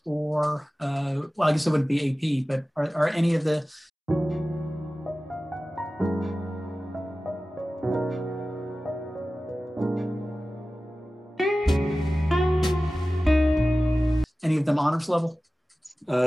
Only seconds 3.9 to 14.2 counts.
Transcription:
4.08 upright piano D#2 D#3 F3 F#3 C#5
5.06 upright piano D#5
5.30 upright piano F5
5.52 upright piano F#5
5.78 upright piano A#5
6.00 upright piano F#2 F#3 G#3 E4 A#4
6.95 upright piano E5
7.26 upright piano D#5
7.57 upright piano C#5
7.83 upright piano B2 F#3
7.89 upright piano C#4 D#4
7.94 upright piano A#4
8.86 upright piano D#5
9.15 upright piano C#5
9.49 upright piano B4
9.77 upright piano A#2 G#3 D4 F4
9.82 upright piano A#4
11.40 hollow-body jazz guitar G#4
11.66 upright bass D#2, upright piano C#3 G#3 C#4 F#4, brush sweep, snare
12.31 hollow-body jazz guitar F#4
12.63 brush sweep, snare, hi-hat pedal
12.73 hollow-body jazz guitar F4
12.94 upright bass F2
13.25 upright bass C#2, hollow-body jazz guitar D#4
13.57 upright bass A#1, brush sweep

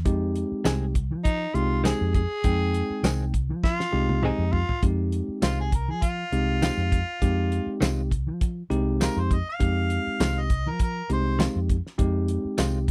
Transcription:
0.05 fingered electric bass F2, tine electric piano G#3 C4 D#4 G4, kick, closed hi-hat
0.36 closed hi-hat
0.52 muted fingered electric bass stroke
0.65 fingered electric bass C2, clean electric guitar D#3 G#3 C4 G#4, snare, closed hi-hat, tambourine
0.95 kick, closed hi-hat
1.11 fingered electric bass F3
1.24 tenor saxophone D#4, kick, closed hi-hat
1.54 fingered electric bass C2, tine electric piano G#3 C4 D#4 G4, tenor saxophone F4, closed hi-hat
1.84 clean electric guitar D#3 G#3 C4 G#4, tenor saxophone G#4, snare, closed hi-hat, tambourine
2.01 fingered electric bass F2
2.14 tenor saxophone G#4, kick, closed hi-hat
2.44 fingered electric bass F2, tine electric piano G#3 C4 D#4 G5, kick, closed hi-hat
2.74 closed hi-hat
2.90 muted fingered electric bass stroke
3.03 fingered electric bass C2, clean electric guitar D#3 G#3 C4 G#4, snare, closed hi-hat, tambourine
3.34 kick, closed hi-hat
3.49 fingered electric bass F3
3.64 tenor saxophone F4, kick, snare
3.80 snare
3.92 fingered electric bass C2, tine electric piano G#3 C4 D#4 G4
4.09 high tom
4.23 clean electric guitar D#3 G#3 C4 G#4, tenor saxophone D#4, mid tom
4.38 fingered electric bass F2
4.53 tenor saxophone F4, floor tom
4.69 floor tom
4.83 fingered electric bass F2, tine electric piano G#3 C4 D#4 G4, kick, closed hi-hat
5.12 closed hi-hat
5.28 muted fingered electric bass stroke
5.42 fingered electric bass C2, clean electric guitar D#3 G#3 C4 F4, harmonica F4, snare, closed hi-hat, tambourine
5.60 harmonica G#4
5.72 harmonica A#4, kick, closed hi-hat
5.88 fingered electric bass F3, harmonica G#4
6.02 harmonica F4, kick, closed hi-hat
6.32 fingered electric bass C2, tine electric piano G#3 C4 D#4 G4, closed hi-hat
6.62 clean electric guitar D#3 G#3 C4 F4, snare, closed hi-hat, tambourine
6.77 fingered electric bass F2
6.92 kick, closed hi-hat
7.22 fingered electric bass F2, tine electric piano G#3 C4 D#4 G4, kick, closed hi-hat
7.52 closed hi-hat
7.66 muted fingered electric bass stroke
7.81 fingered electric bass C2, clean electric guitar D#3 G#3 C4 F4, snare, closed hi-hat, tambourine
8.11 kick, closed hi-hat
8.27 fingered electric bass F3
8.41 kick, closed hi-hat
8.70 fingered electric bass C2, tine electric piano G#3 C4 D#4 G4, closed hi-hat
9.01 clean electric guitar D#3 G#3 C4 F4, harmonica A#4, snare, closed hi-hat, tambourine
9.16 fingered electric bass F2, harmonica C5
9.31 harmonica D#5, kick, closed hi-hat
9.49 harmonica F5
9.59 fingered electric bass F2, tine electric piano G#3 C4 D#4 G4, kick, closed hi-hat
9.90 closed hi-hat
10.07 muted fingered electric bass stroke
10.20 fingered electric bass C2, clean electric guitar D#3 G#3 C4 F4, snare, closed hi-hat, tambourine
10.40 harmonica D#5
10.50 kick, closed hi-hat
10.66 fingered electric bass F3, harmonica A#4
10.79 harmonica A#4, kick, closed hi-hat
11.09 fingered electric bass C2, tine electric piano G#3 C4 D#4 G4, harmonica C5, closed hi-hat
11.39 clean electric guitar D#3 G#3 C4 F4, snare, closed hi-hat, tambourine
11.56 fingered electric bass F2
11.69 kick, closed hi-hat
11.87 snare
11.98 fingered electric bass F2, tine electric piano G#3 C4 D#4 G4, kick, closed hi-hat
12.28 closed hi-hat
12.45 muted fingered electric bass stroke
12.58 fingered electric bass C2, clean electric guitar D#3 G#3 C4 F4, snare, closed hi-hat, tambourine

